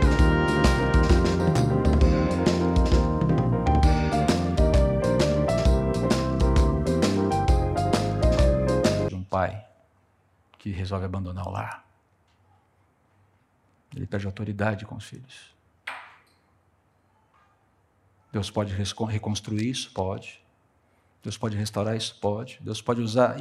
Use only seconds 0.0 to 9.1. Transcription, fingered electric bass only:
0, 0, Header, 1, 2, 480
1, 0, Start_track
1, 0, Key_signature, -3, "major"
1, 0, Tempo, 455581
1, 199, Time_signature, 4, 2, 24, 8
1, 9572, End_track
2, 0, Start_track
2, 0, Title_t, "Fingered electric bass"
2, 0, Program_c, 0, 33
2, 23, Note_on_c, 0, 38, 91
2, 171, Note_off_c, 0, 38, 0
2, 200, Note_on_c, 0, 39, 100
2, 460, Note_off_c, 0, 39, 0
2, 507, Note_on_c, 0, 38, 88
2, 653, Note_off_c, 0, 38, 0
2, 676, Note_on_c, 0, 36, 86
2, 937, Note_off_c, 0, 36, 0
2, 990, Note_on_c, 0, 39, 90
2, 1134, Note_off_c, 0, 39, 0
2, 1155, Note_on_c, 0, 41, 97
2, 1564, Note_off_c, 0, 41, 0
2, 1636, Note_on_c, 0, 38, 85
2, 1897, Note_off_c, 0, 38, 0
2, 1943, Note_on_c, 0, 38, 79
2, 2091, Note_off_c, 0, 38, 0
2, 2120, Note_on_c, 0, 39, 99
2, 2380, Note_off_c, 0, 39, 0
2, 2422, Note_on_c, 0, 41, 81
2, 2570, Note_off_c, 0, 41, 0
2, 2596, Note_on_c, 0, 41, 84
2, 3005, Note_off_c, 0, 41, 0
2, 3072, Note_on_c, 0, 39, 86
2, 3335, Note_off_c, 0, 39, 0
2, 3386, Note_on_c, 0, 36, 78
2, 3532, Note_off_c, 0, 36, 0
2, 3558, Note_on_c, 0, 34, 79
2, 3819, Note_off_c, 0, 34, 0
2, 3862, Note_on_c, 0, 38, 80
2, 4010, Note_off_c, 0, 38, 0
2, 4035, Note_on_c, 0, 39, 97
2, 4297, Note_off_c, 0, 39, 0
2, 4343, Note_on_c, 0, 38, 79
2, 4491, Note_off_c, 0, 38, 0
2, 4518, Note_on_c, 0, 41, 88
2, 4779, Note_off_c, 0, 41, 0
2, 4829, Note_on_c, 0, 39, 84
2, 4975, Note_off_c, 0, 39, 0
2, 4993, Note_on_c, 0, 36, 87
2, 5257, Note_off_c, 0, 36, 0
2, 5311, Note_on_c, 0, 34, 88
2, 5482, Note_off_c, 0, 34, 0
2, 5482, Note_on_c, 0, 38, 83
2, 5742, Note_off_c, 0, 38, 0
2, 5788, Note_on_c, 0, 34, 87
2, 5935, Note_off_c, 0, 34, 0
2, 5955, Note_on_c, 0, 36, 86
2, 6218, Note_off_c, 0, 36, 0
2, 6274, Note_on_c, 0, 34, 91
2, 6418, Note_off_c, 0, 34, 0
2, 6449, Note_on_c, 0, 36, 88
2, 6915, Note_off_c, 0, 36, 0
2, 6915, Note_on_c, 0, 38, 92
2, 7179, Note_off_c, 0, 38, 0
2, 7233, Note_on_c, 0, 40, 83
2, 7378, Note_off_c, 0, 40, 0
2, 7408, Note_on_c, 0, 43, 79
2, 7666, Note_off_c, 0, 43, 0
2, 7712, Note_on_c, 0, 31, 77
2, 7858, Note_off_c, 0, 31, 0
2, 7883, Note_on_c, 0, 29, 92
2, 8143, Note_off_c, 0, 29, 0
2, 8191, Note_on_c, 0, 31, 77
2, 8337, Note_off_c, 0, 31, 0
2, 8369, Note_on_c, 0, 32, 82
2, 8627, Note_off_c, 0, 32, 0
2, 8674, Note_on_c, 0, 34, 85
2, 8819, Note_off_c, 0, 34, 0
2, 8840, Note_on_c, 0, 36, 80
2, 9249, Note_off_c, 0, 36, 0
2, 9324, Note_on_c, 0, 31, 93
2, 9572, Note_off_c, 0, 31, 0
2, 9572, End_track
0, 0, End_of_file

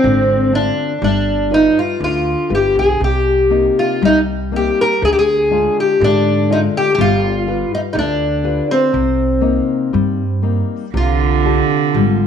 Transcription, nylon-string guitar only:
0, 0, Header, 1, 2, 480
1, 0, Start_track
1, 0, Key_signature, -3, "minor"
1, 0, Tempo, 983607
1, 498, Time_signature, 2, 2, 24, 8
1, 981, Tempo, 1006711
1, 2421, Tempo, 977199
1, 4341, Tempo, 1005025
1, 5931, End_track
2, 0, Start_track
2, 0, Title_t, "Nylon-string guitar"
2, 0, Program_c, 0, 24
2, 0, Note_on_c, 0, 60, 47
2, 0, Note_on_c, 0, 62, 42
2, 0, Note_on_c, 0, 65, 55
2, 18, Note_on_c, 0, 50, 62
2, 166, Note_off_c, 0, 60, 0
2, 166, Note_off_c, 0, 62, 0
2, 169, Note_off_c, 0, 65, 0
2, 256, Note_on_c, 0, 60, 42
2, 258, Note_on_c, 0, 62, 38
2, 259, Note_on_c, 0, 65, 48
2, 448, Note_off_c, 0, 60, 0
2, 448, Note_off_c, 0, 62, 0
2, 450, Note_off_c, 0, 65, 0
2, 482, Note_off_c, 0, 50, 0
2, 496, Note_on_c, 0, 55, 59
2, 736, Note_on_c, 0, 65, 42
2, 739, Note_on_c, 0, 67, 37
2, 741, Note_on_c, 0, 71, 48
2, 965, Note_off_c, 0, 55, 0
2, 977, Note_on_c, 0, 50, 56
2, 1123, Note_off_c, 0, 65, 0
2, 1123, Note_off_c, 0, 67, 0
2, 1124, Note_off_c, 0, 71, 0
2, 1212, Note_on_c, 0, 65, 41
2, 1214, Note_on_c, 0, 67, 38
2, 1214, Note_on_c, 0, 71, 42
2, 1406, Note_off_c, 0, 65, 0
2, 1407, Note_off_c, 0, 67, 0
2, 1407, Note_off_c, 0, 71, 0
2, 1442, Note_off_c, 0, 50, 0
2, 1455, Note_on_c, 0, 48, 56
2, 1691, Note_on_c, 0, 58, 42
2, 1694, Note_on_c, 0, 60, 37
2, 1698, Note_on_c, 0, 63, 49
2, 1926, Note_off_c, 0, 48, 0
2, 1937, Note_on_c, 0, 55, 61
2, 2082, Note_off_c, 0, 58, 0
2, 2083, Note_off_c, 0, 60, 0
2, 2086, Note_off_c, 0, 63, 0
2, 2175, Note_on_c, 0, 58, 44
2, 2179, Note_on_c, 0, 60, 41
2, 2182, Note_on_c, 0, 63, 48
2, 2368, Note_off_c, 0, 58, 0
2, 2370, Note_off_c, 0, 60, 0
2, 2371, Note_off_c, 0, 63, 0
2, 2402, Note_off_c, 0, 55, 0
2, 2412, Note_on_c, 0, 50, 58
2, 2655, Note_on_c, 0, 56, 45
2, 2658, Note_on_c, 0, 62, 43
2, 2660, Note_on_c, 0, 65, 53
2, 2885, Note_off_c, 0, 50, 0
2, 2898, Note_on_c, 0, 50, 67
2, 3045, Note_off_c, 0, 56, 0
2, 3046, Note_off_c, 0, 62, 0
2, 3046, Note_off_c, 0, 65, 0
2, 3142, Note_on_c, 0, 56, 46
2, 3145, Note_on_c, 0, 62, 43
2, 3146, Note_on_c, 0, 65, 50
2, 3334, Note_off_c, 0, 56, 0
2, 3335, Note_off_c, 0, 65, 0
2, 3336, Note_off_c, 0, 62, 0
2, 3366, Note_off_c, 0, 50, 0
2, 3380, Note_on_c, 0, 55, 67
2, 3619, Note_on_c, 0, 65, 49
2, 3623, Note_on_c, 0, 67, 45
2, 3625, Note_on_c, 0, 71, 54
2, 3842, Note_off_c, 0, 55, 0
2, 3855, Note_on_c, 0, 50, 61
2, 4001, Note_off_c, 0, 65, 0
2, 4003, Note_off_c, 0, 67, 0
2, 4004, Note_off_c, 0, 71, 0
2, 4095, Note_on_c, 0, 65, 43
2, 4097, Note_on_c, 0, 67, 39
2, 4099, Note_on_c, 0, 71, 49
2, 4289, Note_off_c, 0, 65, 0
2, 4290, Note_off_c, 0, 67, 0
2, 4290, Note_off_c, 0, 71, 0
2, 4323, Note_off_c, 0, 50, 0
2, 4336, Note_on_c, 0, 48, 56
2, 4566, Note_on_c, 0, 58, 43
2, 4569, Note_on_c, 0, 60, 40
2, 4571, Note_on_c, 0, 63, 50
2, 4798, Note_off_c, 0, 48, 0
2, 4814, Note_on_c, 0, 55, 54
2, 4953, Note_off_c, 0, 58, 0
2, 4955, Note_off_c, 0, 60, 0
2, 4956, Note_off_c, 0, 63, 0
2, 5051, Note_on_c, 0, 58, 37
2, 5053, Note_on_c, 0, 60, 35
2, 5055, Note_on_c, 0, 63, 39
2, 5246, Note_off_c, 0, 58, 0
2, 5247, Note_off_c, 0, 60, 0
2, 5248, Note_off_c, 0, 63, 0
2, 5282, Note_off_c, 0, 55, 0
2, 5296, Note_on_c, 0, 48, 60
2, 5541, Note_on_c, 0, 60, 42
2, 5544, Note_on_c, 0, 62, 44
2, 5545, Note_on_c, 0, 67, 47
2, 5764, Note_off_c, 0, 48, 0
2, 5781, Note_on_c, 0, 55, 61
2, 5923, Note_off_c, 0, 60, 0
2, 5924, Note_off_c, 0, 62, 0
2, 5925, Note_off_c, 0, 67, 0
2, 5931, Note_off_c, 0, 55, 0
2, 5931, End_track
0, 0, End_of_file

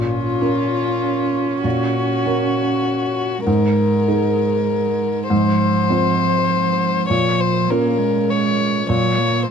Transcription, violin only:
0, 0, Header, 1, 2, 480
1, 0, Start_track
1, 0, Key_signature, -5, "minor"
1, 0, Tempo, 611621
1, 1291, Time_signature, 3, 2, 24, 8
1, 4162, Tempo, 596421
1, 7546, End_track
2, 0, Start_track
2, 0, Title_t, "Violin"
2, 0, Program_c, 0, 40
2, 0, Note_on_c, 0, 65, 40
2, 1258, Note_off_c, 0, 65, 0
2, 1301, Note_on_c, 0, 66, 47
2, 2700, Note_off_c, 0, 66, 0
2, 2721, Note_on_c, 0, 70, 49
2, 4131, Note_off_c, 0, 70, 0
2, 4158, Note_on_c, 0, 72, 54
2, 5571, Note_off_c, 0, 72, 0
2, 5597, Note_on_c, 0, 73, 55
2, 5856, Note_on_c, 0, 72, 54
2, 5868, Note_off_c, 0, 73, 0
2, 6095, Note_on_c, 0, 70, 54
2, 6107, Note_off_c, 0, 72, 0
2, 6574, Note_on_c, 0, 73, 50
2, 6586, Note_off_c, 0, 70, 0
2, 7047, Note_off_c, 0, 73, 0
2, 7054, Note_on_c, 0, 73, 50
2, 7519, Note_off_c, 0, 73, 0
2, 7546, End_track
0, 0, End_of_file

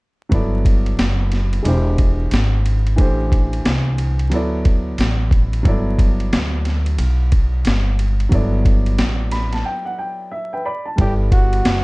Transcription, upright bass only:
0, 0, Header, 1, 2, 480
1, 0, Start_track
1, 0, Key_signature, 1, "major"
1, 0, Tempo, 666667
1, 230, Time_signature, 4, 2, 24, 8
1, 8520, End_track
2, 0, Start_track
2, 0, Title_t, "Upright bass"
2, 0, Program_c, 0, 32
2, 230, Note_on_c, 0, 31, 95
2, 686, Note_off_c, 0, 31, 0
2, 710, Note_on_c, 0, 30, 74
2, 1166, Note_off_c, 0, 30, 0
2, 1184, Note_on_c, 0, 28, 92
2, 1643, Note_off_c, 0, 28, 0
2, 1669, Note_on_c, 0, 32, 82
2, 2126, Note_off_c, 0, 32, 0
2, 2148, Note_on_c, 0, 33, 93
2, 2605, Note_off_c, 0, 33, 0
2, 2629, Note_on_c, 0, 36, 84
2, 3109, Note_off_c, 0, 36, 0
2, 3109, Note_on_c, 0, 38, 90
2, 3566, Note_off_c, 0, 38, 0
2, 3589, Note_on_c, 0, 33, 75
2, 4046, Note_off_c, 0, 33, 0
2, 4070, Note_on_c, 0, 31, 92
2, 4526, Note_off_c, 0, 31, 0
2, 4555, Note_on_c, 0, 38, 90
2, 5009, Note_off_c, 0, 38, 0
2, 5029, Note_on_c, 0, 35, 75
2, 5486, Note_off_c, 0, 35, 0
2, 5511, Note_on_c, 0, 31, 77
2, 5967, Note_off_c, 0, 31, 0
2, 5990, Note_on_c, 0, 31, 94
2, 6446, Note_off_c, 0, 31, 0
2, 6468, Note_on_c, 0, 33, 82
2, 6925, Note_off_c, 0, 33, 0
2, 7909, Note_on_c, 0, 31, 100
2, 8366, Note_off_c, 0, 31, 0
2, 8394, Note_on_c, 0, 30, 83
2, 8520, Note_off_c, 0, 30, 0
2, 8520, End_track
0, 0, End_of_file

